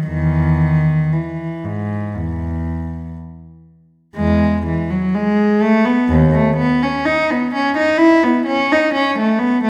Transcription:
cello
0.07 E2 D#3
1.12 E3
1.64 G#2
2.15 E2
4.15 E2 G#3
4.66 E3
4.90 F#3
5.14 G#3
5.62 A3
5.85 B3
6.08 D#2
6.33 A3
6.57 B3
6.82 C#4
7.05 D#4
7.30 B3
7.54 C#4
7.77 D#4
7.97 E4
8.23 B3
8.46 C#4
8.72 D#4
8.94 C#4
9.18 A3
9.39 B3
9.63 A3

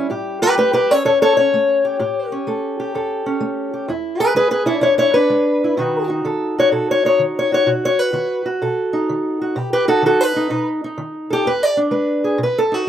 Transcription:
steel-string acoustic guitar
Already playing: G3
0.10 A2 G4
0.42 G4 B4
0.58 A3 G4 B4
0.73 G4 B4
0.91 C#4 A4 C#5
1.05 E2 A4 C#5
1.22 A4 C#5
1.37 C#4 C#5
1.54 A3
1.85 G4
1.99 A2 G4
2.32 C#4
2.47 A3 A4
2.80 G4
2.95 E2 A4
3.26 C#4
3.40 A3
3.74 G4
3.88 E2 E4
4.20 G#4 B4
4.35 G#3 G#4 B4
4.51 G#4 B4
4.66 D4 E4 C#5
4.81 E2 E4 C#5
4.98 E4 C#5
5.14 D4 B4
5.30 G#3
5.64 E4
5.77 B2 D#3 D#4 F#4
6.10 D#4
6.25 D#3 A4
6.58 F#4 C#5
6.72 B2 A4
6.91 C#5
7.05 D#4 C#5
7.19 D#3
7.39 C#5
7.52 F#4 C#5
7.66 B2 F#4
7.85 C#5
7.99 B4
8.13 D#3 F#4
8.46 F#4
8.62 B2 A4
8.93 D#4
9.09 D#3
9.41 F#4
9.56 B2 G4 B4
9.73 G4 B4
9.88 D#4 F#4 A4
10.02 D#3 F#4
10.06 A4
10.21 B4
10.36 D#4
10.50 B2 D#4
10.84 D#4
10.98 D#3
11.30 G4 A4
11.45 E2 B4
11.63 D5
11.77 D4
11.91 G#3 B4
12.24 G#4
12.38 B2
12.43 B4
12.58 A4
12.72 D#4 F#4

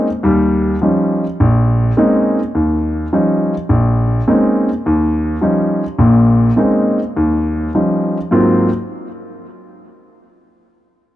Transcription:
grand piano
0.23 D#2 G3
0.82 F3 G3 C#4 D#4
1.40 A#1
1.97 G#3 A#3 C4 C#4 D#4
2.55 D#2
3.13 F3 G3 C#4 D#4
3.69 A#1
4.28 G#3 A#3 C4 C#4 D#4
4.86 D#2
5.41 F3 G3 C#4 D#4
5.98 A#1 A#2
6.56 G#3 A#3 C4 C#4 D#4
7.17 D#2
7.75 F3 G3 C#4 D#4
8.31 G#2 F#3 A#3 C4 F4

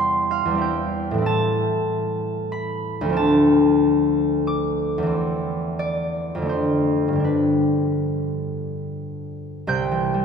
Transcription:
harp
Already playing: E2 G3 C4 E4 E5 G5
0.00 C6
0.31 F5
0.45 E2
0.51 G3 C4
0.58 E4 G5
1.11 A2 E3
1.18 C4 E4
1.26 A5
2.52 B5
3.01 D2
3.06 F3 C4
3.12 D4
3.17 A5
4.47 D6
4.98 E2
5.03 E3 C4
5.79 D5
6.35 F2 D3
6.42 A3 D4
6.49 C5
7.08 G2
7.13 D3 G3
7.19 D4
7.24 B4
9.67 C2 C3 G5 G6
9.92 E3
10.14 G3

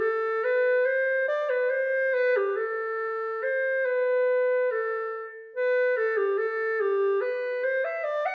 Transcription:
clarinet
0.00 A4
0.44 B4
0.85 C5
1.28 D5
1.50 B4
1.70 C5
2.14 B4
2.37 G4
2.56 A4
3.43 C5
3.85 B4
4.71 A4
5.56 B4
5.97 A4
6.17 G4
6.38 A4
6.81 G4
7.21 B4
7.64 C5
7.85 E5
8.04 D5
8.26 F#5

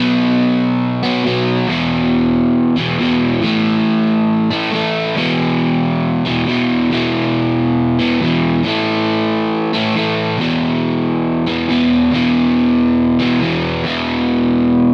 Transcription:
overdriven electric guitar
Already playing: B2 F#3 B3
1.03 B2 F#3 B3
1.24 B2 F#3 B3
1.67 E2 B2 E3
2.77 E2 B2 E3
3.00 E2 B2 E3
3.42 A2 E3 A3
4.51 A2 E3 A3
4.72 A2 E3 A3
5.16 E2 B2 E3
6.25 E2 B2 E3
6.47 E2 B2 E3
6.91 E2 B2 E3
7.99 E2 B2 E3
8.21 E2 B2 E3
8.64 A2 E3 A3
9.73 A2 E3 A3
9.95 A2 E3 A3
10.38 E2 B2 E3
11.47 E2 B2 E3
11.69 E2 B2 E3
12.12 E2 B2 E3
13.19 E2 B2 E3
13.41 E2 B2 E3
13.84 E2 B2 E3

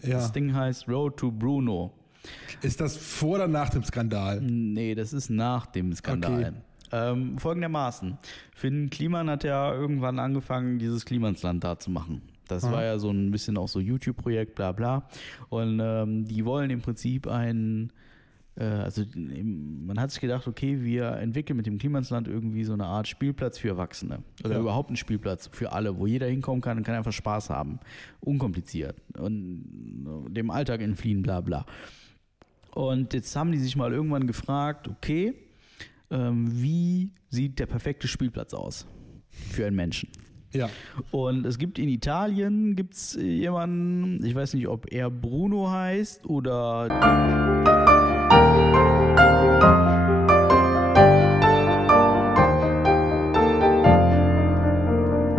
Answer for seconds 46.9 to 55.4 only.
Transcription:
grand piano
Already playing: C2 D#4 F4 G4 C5 D5 G5 A5 C6 D6 G6
47.02 D2 F5 D6 F6
47.25 F4
47.46 G4
47.66 F4 D#5 D#6
47.87 D4 D5 D6
48.10 F4
48.30 D#1 D#2 A#4 G5 A#5
48.54 G4
48.74 A4 C5 C6
48.97 G4
49.17 C4 F5 F6
49.42 G4
49.61 F2 D#5 C6 D#6
49.86 F4
50.07 G4
50.29 F4 D5 D6
50.50 C4 C5 C6
50.75 F4
50.95 G1 G2 G4 D5 G5
51.21 F4
51.42 G4 A4 A5
51.67 F4
51.89 A#3 D5 D6
52.15 F4
52.36 D#2 C5 G5 C6
52.62 D#4
52.85 F4 G4 G5
53.11 D#4
53.34 A#3 A4 A5
53.61 D#4 G4 G5
53.84 F1 F2 F4 D5 F5
54.12 D4
54.37 D#4
54.63 D4
54.87 A#3
55.12 D4

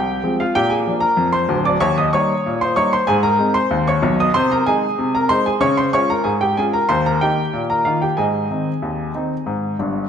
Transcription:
upright piano
Already playing: C2 G4 G5
0.23 F3 G#3 C4
0.40 F4 F5
0.55 A#2 G4 G5
0.70 G#4 G#5
0.87 F3 A#3 D4
1.00 A#4 A#5
1.17 F2
1.33 C5 C6
1.49 D1 D2
1.65 D5 D6
1.80 D#2 C#5 C#6
1.98 D#5 D#6
2.13 G3 A#3 D#4 C#5 C#6
2.46 A#2
2.61 C5 C6
2.76 G3 A#3 D#4 C#5 C#6
2.93 C5 C6
3.07 G#2 G#4 G#5
3.23 A#4 A#5
3.39 G#3 C4 D#4
3.54 C5 C6
3.71 D#2
3.88 C#5 C#6
4.02 B1 B2
4.20 D#5 D#6
4.34 C3 C5 C6
4.51 A#4 A#5
4.66 G#3 D#4 G#4 G#5
4.98 C3
5.15 A#4 A#5
5.29 G#3 D#4 C5 C6
5.46 G#4 G#5
5.60 C#3 C#5 C#6
5.77 C5 C6
5.93 G#3 C#4 F4 C#5 C#6
6.10 A#4 A#5
6.24 G#2 G#4 G#5
6.41 G4 G5
6.57 G#3 C#4 F4 G#4 G#5
6.73 A#4 A#5
6.89 D#2 C5 C6
7.06 A#4 A#5
7.21 D#3 A#3 D#4 G4 G5
7.53 A#2
7.70 A#4 A#5
7.85 D#3 A#3 D#4 F4 F5
8.02 G4 G5
8.17 G#2 G#4 D#5 G#5
8.51 D#3 C4 D#4
8.82 D#2
9.15 D#3 C4 D#4
9.46 G#2
9.79 G1 G2

